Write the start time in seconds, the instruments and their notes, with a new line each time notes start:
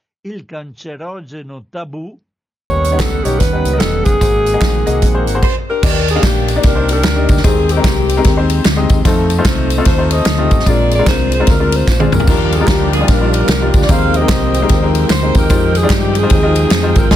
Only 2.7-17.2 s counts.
Already playing: fingered electric bass D#2, grand piano D#3 B3 D#4 G4 C#5 D#5 G#5, tonewheel organ D#3 G3 B3 C#4 F#5, alto saxophone C#5
2.84 closed hi-hat, tambourine
2.92 grand piano B3 D#4 G4 C#5
2.99 fingered electric bass C#2, alto saxophone A4, kick, snare, clap, closed hi-hat, tambourine
3.24 fingered electric bass B1, grand piano B3 D#4 G4 C#5, alto saxophone G4, closed hi-hat, tambourine
3.39 fingered electric bass D#2, alto saxophone B4, kick, snare, closed hi-hat, tambourine
3.53 grand piano B3 D#4 G4 B4
3.65 fingered electric bass C#2, closed hi-hat, tambourine
3.73 grand piano B3 D#4 F#4 D#5
3.78 fingered electric bass E1, grand piano G4, alto saxophone A4, snare, clap, closed hi-hat, tambourine
4.04 fingered electric bass F#1, alto saxophone G#4, kick, closed hi-hat, tambourine
4.21 fingered electric bass G#1, grand piano G#2 A#3 F#4 G#4 C5, tonewheel organ G#3 A#3 C4, kick, closed hi-hat, tambourine
4.46 closed hi-hat, tambourine
4.54 grand piano A#3 F#4 G#4 D#5
4.61 fingered electric bass A#1, kick, snare, clap, closed hi-hat, tambourine
4.86 fingered electric bass C2, grand piano A#3 F#4 G#4 D#5, closed hi-hat, tambourine
5.02 fingered electric bass A#1, kick, closed hi-hat, tambourine
5.14 grand piano A#3 F#4 G#4 C5
5.27 fingered electric bass G#1, closed hi-hat, tambourine
5.34 grand piano A#3 F#4 G#4 C5
5.42 saxophone section C5, kick, crash
5.69 saxophone section D4 G4 A#4
5.83 fingered electric bass D#2, grand piano D#3 A#3 D4 D#4 G4 D5, kick, crash, tambourine
6.08 saxophone section G#4, ride, tambourine
6.15 grand piano A#3 D4 D#4 G4 F5
6.23 fingered electric bass A#1, saxophone section A#3 D4 G4, kick, snare, clap, ride, tambourine
6.48 ride, tambourine
6.56 grand piano A#3 D4 D#4 G4 D5
6.63 fingered electric bass C2, saxophone section D4 G4 A#4, kick, snare, ride, tambourine
6.75 grand piano A#3 D4 D#4 G4 C5
6.89 saxophone section D4 G4 A#4, ride, tambourine
7.03 fingered electric bass D2, snare, clap, ride, tambourine
7.15 grand piano A#3 D4 D#4 G4 D#5
7.29 fingered electric bass D2, kick, ride, tambourine
7.37 snare
7.44 fingered electric bass D#2, grand piano D#3 G#3 C4 D#4 G4 C5, saxophone section C4 G#4, kick, ride, tambourine
7.69 saxophone section C4 G4, ride, tambourine
7.77 grand piano G#3 C4 D#4 G4 A#4
7.84 fingered electric bass C2, kick, snare, clap, ride, tambourine
8.09 ride, tambourine
8.17 grand piano G#3 C4 D#4 G4 A#4
8.24 fingered electric bass D#2, kick, snare, ride, tambourine
8.37 grand piano G#3 C4 D#4 G4 C5
8.50 ride, tambourine
8.64 fingered electric bass D2, snare, clap, ride, tambourine
8.76 grand piano G#3 C4 D#4 G4 D#5
8.89 fingered electric bass D#2, kick, ride, tambourine
9.05 fingered electric bass F2, grand piano A3 C4 D#4 F4 C5, saxophone section C4 D#4 A4, kick, ride, tambourine
9.30 ride, tambourine
9.38 grand piano A3 C4 D#4 F4 C5
9.45 fingered electric bass C2, saxophone section D#4 A4 C5, kick, snare, clap, ride, tambourine
9.70 ride, tambourine
9.78 grand piano A3 C4 D#4 F4 A4
9.85 fingered electric bass D#2, saxophone section D#4 A4 C5, kick, snare, ride, tambourine
9.98 grand piano A3 C4 D#4 F4 C5
10.11 saxophone section A4 C5 D#5, ride, tambourine
10.25 fingered electric bass D2, snare, clap, ride, tambourine
10.38 grand piano A3 C4 D#4 F4 G4
10.51 fingered electric bass A1, kick, ride, tambourine
10.59 snare
10.66 fingered electric bass A#1, grand piano A#2 G#3 C4 D4 F4 A#4, saxophone section F4 G#4 D5, kick, ride, tambourine
10.91 saxophone section D5, ride, tambourine
10.99 grand piano G#3 C4 D4 F4 A#4
11.06 fingered electric bass C2, saxophone section C5, kick, snare, clap, ride, tambourine
11.32 saxophone section C5, ride, tambourine
11.40 grand piano G#3 C4 D4 F4 A#4
11.47 fingered electric bass D2, saxophone section D4 F4 A#4, kick, snare, ride, tambourine
11.60 grand piano G#3 C4 D4 F4 A#4
11.72 saxophone section C5, ride, tambourine
11.87 fingered electric bass A#1, saxophone section C5, kick, snare, clap, tambourine
12.00 grand piano G#3 C4 D4 F4 G#4, high tom
12.12 fingered electric bass C2, saxophone section D4 G4 A#4, mid tom, tambourine
12.20 floor tom
12.27 fingered electric bass D#2, grand piano D#3 G3 D4 D#4 F4 A#4, tonewheel organ F3 G3 A#3 D4 F4, kick, tambourine, crash
12.52 saxophone section G#4, ride, tambourine
12.61 grand piano G3 D4 D#4 F4 A#4
12.68 fingered electric bass D2, saxophone section G4, kick, snare, clap, ride, tambourine
12.93 saxophone section G#4, ride, tambourine
13.00 grand piano G3 D4 D#4 F4 G4
13.08 fingered electric bass A#1, saxophone section D4 G4 A#4, kick, snare, ride, tambourine
13.21 grand piano G3 D4 D#4 F4 A#4
13.33 ride, tambourine
13.48 fingered electric bass C2, saxophone section D4 G4 A#4, snare, clap, ride, tambourine
13.61 grand piano G3 D4 D#4 F4 G4
13.74 fingered electric bass D2, kick, ride, tambourine
13.82 saxophone section D5, snare
13.89 fingered electric bass D#2, grand piano D#3 G#3 C4 D#4 G4 A#4, tonewheel organ D#3 C4 G5, saxophone section G#4 C5 F5, kick, ride, tambourine
14.14 saxophone section G4 C5 D#5, ride, tambourine
14.21 grand piano G#3 C4 D#4 G4 A#4
14.29 fingered electric bass C2, kick, snare, clap, ride, tambourine
14.54 ride, tambourine
14.62 grand piano G#3 C4 D#4 G4 A#4
14.69 fingered electric bass D#2, kick, snare, ride, tambourine
14.82 grand piano G#3 C4 D#4 G4 A#4
14.95 ride, tambourine
15.09 fingered electric bass D2, saxophone section C5, snare, clap, ride, tambourine
15.22 grand piano G#3 C4 D#4 G4 A#4
15.35 fingered electric bass D#2, saxophone section D#4 G4 A#4, kick, ride, tambourine
15.50 fingered electric bass F2, tonewheel organ F3 D#4 G5, grand piano G#3 D#4 F4 G4 C5, kick, ride, tambourine
15.75 saxophone section G#4, ride, tambourine
15.83 grand piano G#3 D#4 F4 G4 D5
15.90 fingered electric bass G2, saxophone section G4, kick, snare, clap, ride, tambourine
16.15 saxophone section C4 D#4 G#4, ride, tambourine
16.23 grand piano G#3 D#4 F4 G4 C5
16.30 fingered electric bass D#2, kick, ride, tambourine
16.43 grand piano G#3 D#4 F4 G4 D#5
16.55 ride, tambourine
16.70 fingered electric bass F2, snare, clap, ride, tambourine
16.83 grand piano G#3 D#4 F4 G4 C5
16.95 fingered electric bass G#1, saxophone section D#4 F4 A#4, kick, ride, tambourine
17.11 fingered electric bass A#1, grand piano A#2 A#3 D#4 F4 G#4 C5, tonewheel organ A#3 C4 G#4, kick, snare, crash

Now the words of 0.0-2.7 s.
il cancerogeno tabù,